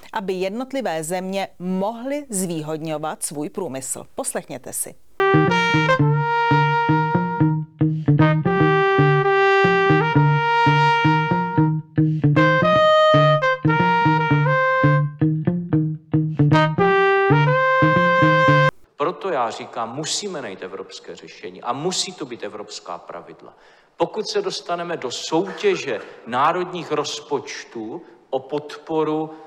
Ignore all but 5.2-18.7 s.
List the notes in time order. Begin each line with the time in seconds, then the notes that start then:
Already playing: G4
5.34 D#3
5.48 F3 A#4
5.74 D#3
5.89 C5
5.99 D3 A#4
6.51 D3
6.89 D#3
7.15 F3
7.40 D#3
7.81 D#3
8.08 D3
8.19 D#3 D#4
8.46 F3 G4
8.60 D#3
8.98 D3
9.24 G4
9.64 F3
9.90 D#3
10.01 A#4
10.15 D3 A#4
10.66 D3
11.05 D#3
11.31 F3
11.58 D#3
11.98 D#3
12.24 D3
12.36 D#3 C5
12.62 F3 D#5
12.76 muted clean electric guitar stroke
13.14 D3
13.42 C5
13.65 D#3 A#4
13.80 F3
14.05 D#3
14.19 A#4
14.31 D3
14.46 C5
14.84 D3
15.22 D#3
15.47 F3
15.73 D#3
16.14 D#3
16.39 D3
16.52 D#3 D#4
16.78 F3 G4
17.30 D3 A#4
17.47 C5
17.82 D#3
17.96 F3
18.22 D#3
18.48 D3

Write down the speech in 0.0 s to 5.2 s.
aby jednotlivé země mohly zvýhodňovat svůj průmysl. Poslechněte si.